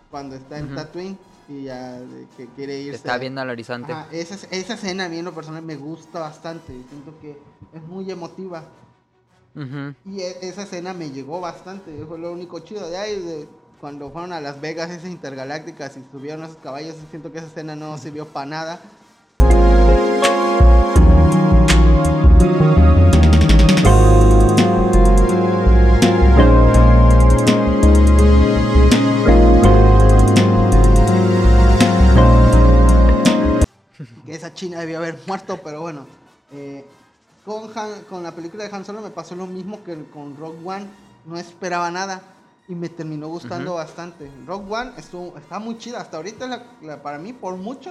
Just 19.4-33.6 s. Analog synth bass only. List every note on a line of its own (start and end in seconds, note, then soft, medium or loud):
19.40 19.95 G#1 medium
20.96 21.26 D#2 loud
21.52 21.95 A#1 medium
22.05 22.12 D#2 soft
22.24 22.38 D#2 medium
22.60 22.74 D#3 loud
22.77 22.93 D#2 medium
22.96 23.10 F2 medium
23.13 23.43 D#2 loud
23.49 23.65 A1 loud
23.85 24.45 G#1 loud
24.77 24.83 F#1 soft
24.94 25.23 F#1 medium
25.66 25.96 A#1 medium
26.21 26.40 C2 medium
26.38 26.68 A#1 loud
26.74 27.34 A#1 loud
27.66 27.73 C#2 soft
27.83 28.43 C#2 medium
28.55 28.63 C2 soft
28.75 28.88 C2 medium
29.28 29.57 A1 loud
29.64 30.23 G#1 loud
30.56 30.62 F#1 soft
30.72 31.02 F#1 medium
31.44 31.74 A#1 medium
32.00 32.18 C2 medium
32.17 32.46 A#1 loud
32.53 33.13 A#1 loud
33.45 33.51 C#2 medium
33.61 33.64 C#2 medium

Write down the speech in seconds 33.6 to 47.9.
que esa china debió haber muerto, pero bueno, eh, con, Han- con la película de Han Solo me pasó lo mismo que con Rogue One, no esperaba nada y me terminó gustando bastante. Rogue One estuvo, está muy chida, hasta ahorita es la, la- para mí por mucho